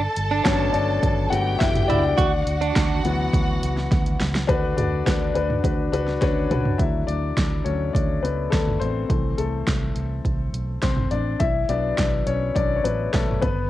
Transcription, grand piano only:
0.44 F#3 A3 B3 C#4 C#5
0.72 D4 D5
1.30 F#3 A3 B3 F#4 F#5
1.59 E4 E5
1.88 D4 D5
3.04 E3 F#3 B3
4.47 D3 D4 F#4 B4
4.76 D4 F#4 D5
5.06 D4 F#4 B4
5.34 D4 F#4 B4
5.63 D4 F#4 B4
5.92 D4 F#4 B4
6.21 C#4 D4 F#4 B4 C#5
6.50 D4 F#4 B4 D5
6.78 F#3 A3 D4 E4 E5
7.07 D4 D5
7.64 F#3 A3 C#4 D4 C#5
7.93 D4 D5
8.23 B3 B4
8.50 A3 A4
8.80 C4 C5
9.09 E3 A3 C4
9.38 A3 A4
10.82 C4 C5
11.11 D4 D5
11.40 E4 E5
11.69 F#3 B3 D4 D5
12.27 C#4 C#5
12.55 D4 D5
12.76 C#5
12.84 F#3 B3 D4 B4
13.13 A3 A4
13.42 B3 B4

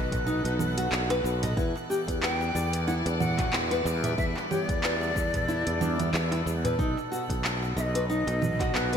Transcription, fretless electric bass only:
Already playing: B1
0.45 B1
0.92 B1
1.24 B1
1.57 E2
2.08 E2
2.55 E2
3.06 E2
3.53 E2
3.85 E2
4.18 E2
4.69 E2
5.16 E2
5.67 E2
6.13 E2
6.46 E2
6.79 B1
7.30 B1
7.76 B1
8.27 B1
8.74 B1

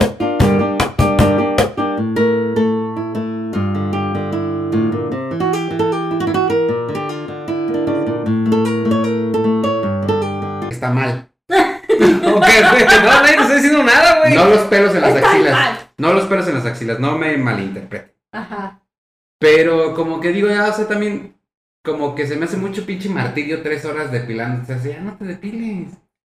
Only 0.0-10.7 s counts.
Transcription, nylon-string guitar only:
0.00 muted nylon-string guitar stroke
0.20 A#3 D4 F4
0.40 G2 D3 G3 A#3 D4 G4
0.59 G3 A#3 D4 G4
0.79 muted nylon-string guitar stroke
0.98 G3 A#3 D4 G4
1.18 G2 D3 G3 A#3 D4 G4
1.38 G3 A#3 D4 G4
1.58 muted nylon-string guitar stroke
1.77 G3 A#3 D4 G4
1.97 A2
2.16 A3 A#4
2.56 A3 A4
2.96 E4
3.15 A3 E4
3.53 G2 F4
3.75 D3
3.93 G4
4.15 D3
4.32 E4
4.72 A2 F4
4.92 A#2
5.12 C3
5.31 E3
5.40 F#4
5.53 G4
5.71 E3
5.79 A4
5.92 G4
6.11 E4
6.20 F#4
6.27 E3 E4
6.34 F#4
6.50 A#4
6.69 A#2
6.89 D3
6.95 G4
7.09 F4
7.28 D3
7.48 E4
7.68 A#3
7.74 D4
7.87 C#3 D4
8.06 A#2
8.26 A2
8.46 A3
8.52 A4
8.65 A#4
8.85 A3
8.91 C#5
9.04 A#4
9.34 A4
9.44 A3
9.64 C#5
9.83 G2
10.03 D3
10.09 A4
10.22 G4
10.42 D3
10.62 F4

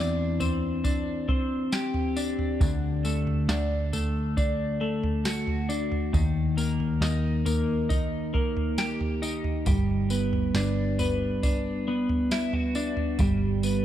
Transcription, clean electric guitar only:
Already playing: E3 C4 D4 G4
0.40 C4
0.84 D4
1.29 C4
1.73 G4
2.17 D4
2.61 D3
3.05 A3
3.49 D4
3.93 A3
4.37 D4
4.81 A3
5.25 F#4
5.69 D4
6.13 D#3
6.57 A#3
7.02 D#4
7.46 A#3
7.89 D#4
8.34 A#3
8.78 G4
9.22 D#4
9.67 G3
10.10 B3
10.55 D4
10.99 B3
11.43 D4
11.88 B3
12.32 E4
12.54 F#4
12.75 D4
13.20 G3
13.64 B3

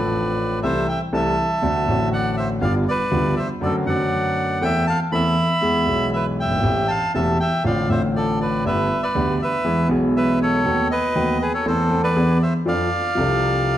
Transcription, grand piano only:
Already playing: A1 A2 F3 C4 D4 A4
0.63 C2 C3 E3 A3 C4 A4
1.12 C2 C3 E3 A3 C4 A4
1.62 D2 D3 A3 C4 F#4
1.86 A1 A2 D3 A3 C4
1.90 F#4
2.61 G1 G2 D3 G3 B3 F4
3.11 D2 D3 G3 B3 F4
3.61 F#2 D3 F#3 A3 C4 F#4
3.85 F#2 D3 F#3 A3 C4 F#4
4.61 E2 E3 A3 C4 A4
5.12 E2 E3 A3 C4 A4
5.61 E2 E3 G#3 B3 G#4
5.85 B1 B2 E3 G#3 B3
5.89 G#4
6.45 F#1
6.51 G1
6.58 G#1
6.63 A1 A2 E3 A3 C4 G4
7.15 E1 E2 E3 A3 C4 G4
7.64 A1 A2 D3 A3 C4 F4
7.88 A1 A2 D3 A3 C4
7.92 F4
8.65 G1 G2 D3 A3 B3 G4
9.15 D2 D3 A3 B3 G4
9.65 E2 E3 G#3 B3 G#4
9.87 B1 B2 E3 G#3 B3
9.91 G#4
10.65 D#2 D#3 A3 B3 F#4
11.15 D#2 D#3 A3 B3 F#4
11.66 E2 E3 A3 C4 A4
11.90 E2 E3 A3 C4 A4
12.16 E2 E3 B3 D4 G#4
12.66 F2 F3 C4 D4 A4
13.15 C2 C3 F3 C4 D4
13.19 A4

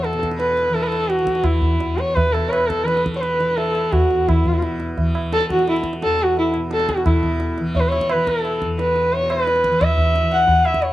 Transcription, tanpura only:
Already playing: E2 B2 E3
0.14 B2
0.69 E3
1.22 E3
1.75 E2
2.28 B2
2.83 E3
3.38 E3
3.92 E2
4.44 B2
4.98 E3
5.51 E3
6.04 E2
6.56 B2
7.07 B2
7.59 E3
8.13 E3
8.64 E2
9.17 B2
9.70 E3
10.21 E3
10.73 E2

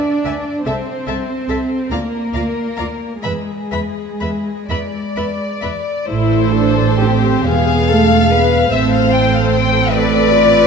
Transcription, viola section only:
0.24 B4 E5
0.66 A4 E5
1.07 A4 E5
1.48 A4 E5
1.91 F4 D5
2.33 F4 D5
2.78 F4 D5
3.24 B4
3.71 B4
4.21 B4
4.69 B4
5.16 B4
5.62 B4
6.08 E4 A4
6.55 D4
7.01 C4
7.46 B3 G#4
7.91 A3
8.33 B3
8.73 C4 A4
9.93 A4
10.32 F4

